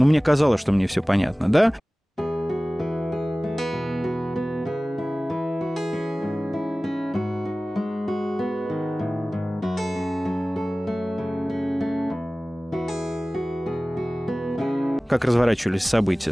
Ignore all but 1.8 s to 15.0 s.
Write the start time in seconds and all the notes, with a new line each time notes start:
2.18 E2 G#4
2.49 F#4
2.79 E3
3.12 G#4
3.44 A3
3.58 B3
3.73 B2
4.04 F#4
4.35 B3
4.65 C#3 G#4
4.98 E4
5.30 E3
5.61 F#4
5.76 G#4
5.93 C#4
6.22 G#2
6.53 E4
6.84 C#4
7.14 G#2 F#4
7.45 D#4
7.76 G#3
8.08 F#4
8.39 B3
8.70 D#3
9.00 A2
9.33 G#2
9.63 F#2 F#4
9.77 A4
9.95 C#4
10.25 F#3
10.56 A4
10.87 A3
11.18 C#3
11.49 C#4
11.80 A3
12.10 E2
12.72 E3 F#4
12.88 G#4
13.34 F#4
13.66 B2 G#4
13.97 F#4
14.28 B3
14.58 C#3 E3 C#4 E4 G#4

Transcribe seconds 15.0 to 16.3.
Как разворачивались события.